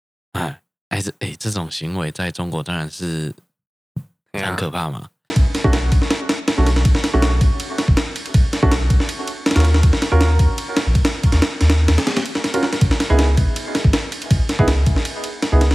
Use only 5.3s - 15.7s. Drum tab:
RD |x---x---x---x---x---x---x---x---|x---x---x---x---x---x---x---x-x-|x---x---x---x---x---x---xxxxx---|x---x---x---x---x---x---x-x---x-|
SD |----o---o-----o-o---o---o---o-o-|--o-o---o-----------o---o-------|----o---o-----o---------ooooo-o-|--o-o---o-----------o-----o-----|
BD |o-----o-----o-------------------|o-----------o---------o---------|o-----o-----o-------------------|o-----------o-----------o-----o-|

RD |x-x---x-x---x-x-x-x-x---x-x---x-|x---x---x---x---x---x---x---x-x-|x---x---x---x---x---x---x---x---|
SD |o-o---o-o---o-o-o-o---o-o---o-o-|--o-o---o-----------o---o-------|----o---o-----o---------o---o-o-|
BD |--------------------------------|o-----------o---------o---------|o-----o-----o-------------------|